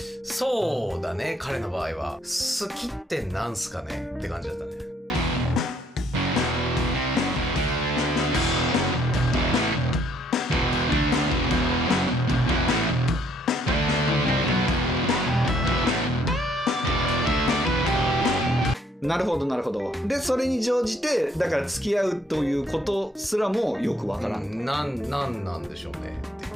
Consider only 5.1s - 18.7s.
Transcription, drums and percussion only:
5.14 kick, open hi-hat
5.56 snare, open hi-hat
5.97 kick, open hi-hat
6.36 snare, open hi-hat
6.77 kick, open hi-hat
7.17 snare, open hi-hat
7.36 kick
7.56 kick, open hi-hat
7.97 snare
8.16 snare
8.35 kick, crash
8.74 snare, crash
9.14 kick, crash
9.34 kick
9.54 snare, crash
9.93 kick, crash
10.33 snare, crash
10.53 kick
10.73 crash
10.92 kick
11.12 snare, crash
11.32 kick
11.51 kick, crash
11.90 snare, crash
12.29 kick, crash
12.49 kick
12.68 snare, crash
13.08 kick, crash
13.48 snare, crash
13.68 kick
13.88 snare
14.07 high tom
14.28 mid tom
14.48 floor tom
14.68 kick, crash
15.09 snare, crash
15.47 kick, crash
15.67 kick
15.87 snare, crash
16.27 kick, crash
16.67 snare, crash
16.87 kick
17.08 crash
17.27 kick
17.48 snare, crash
17.67 kick
17.87 kick, crash
18.25 snare, crash
18.65 kick, crash

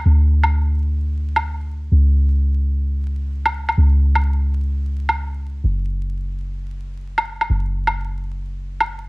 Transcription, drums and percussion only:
0.44 low woodblock
1.36 low woodblock
3.46 low woodblock
3.69 low woodblock
4.15 low woodblock
5.09 low woodblock
7.18 low woodblock
7.41 low woodblock
7.87 low woodblock
8.80 low woodblock

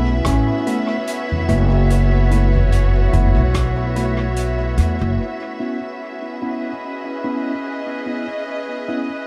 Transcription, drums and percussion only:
0.25 kick, cross-stick, closed hi-hat
0.67 closed hi-hat
1.07 closed hi-hat
1.32 mid tom
1.49 closed hi-hat
1.90 closed hi-hat
2.31 closed hi-hat
2.56 mid tom
2.72 closed hi-hat
3.13 closed hi-hat, mid tom
3.54 kick, cross-stick, closed hi-hat
3.96 closed hi-hat
4.36 closed hi-hat
4.78 closed hi-hat

